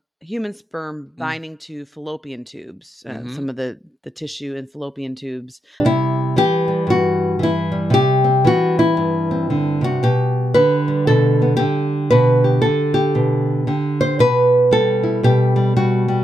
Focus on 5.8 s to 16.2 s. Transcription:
nylon-string guitar
Already playing: G3
5.85 C3 E4
6.36 E3 G4
6.68 G3
6.87 G2 F#4
7.39 E3
7.43 E4
7.72 G3
7.90 C3 G4
8.24 C4
8.45 E3 F#4
8.79 E4
8.97 G2
9.31 C4
9.50 D3
9.81 C3 F#4
10.03 B2 G4
10.54 D3 B4
10.88 G3
11.07 B2 A4
11.42 B3
11.57 D3 G4
12.10 B2 B4
12.44 G4
12.62 D3 A4
12.94 G4
13.15 B2
13.67 D3 G4
14.01 C5
14.19 B2 B4
14.71 G3 A4
15.03 E4
15.23 B2 G4
15.56 G3
15.76 G3 F#4
16.08 G3

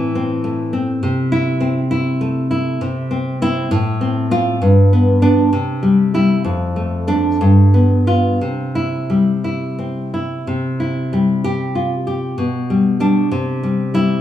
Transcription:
nylon-string guitar
Already playing: A2 E3
0.15 C4
0.44 A3
0.73 C4
1.03 C3
1.32 E4
1.61 C4
1.91 E4
2.21 A3
2.51 E4
2.81 C3
3.11 C4
3.42 C4 E4
3.71 A2
4.01 C4
4.31 C4 F4
4.62 G2
4.93 B3
5.22 B3 D4
5.53 C3
5.83 G3
6.14 G3 E4
6.45 F2
6.76 A3
7.07 A3 D4
7.41 G2
7.74 B3
8.07 B3 F4
8.41 C3
8.75 E4
9.10 G3
9.44 E4
9.79 C4
10.14 E4
10.47 C3
10.80 E4
11.13 G3
11.44 G4
11.75 F4
12.07 G4
12.38 B2
12.70 G3
13.00 G3 D4
13.32 C3
13.63 G3
13.94 G3 E4

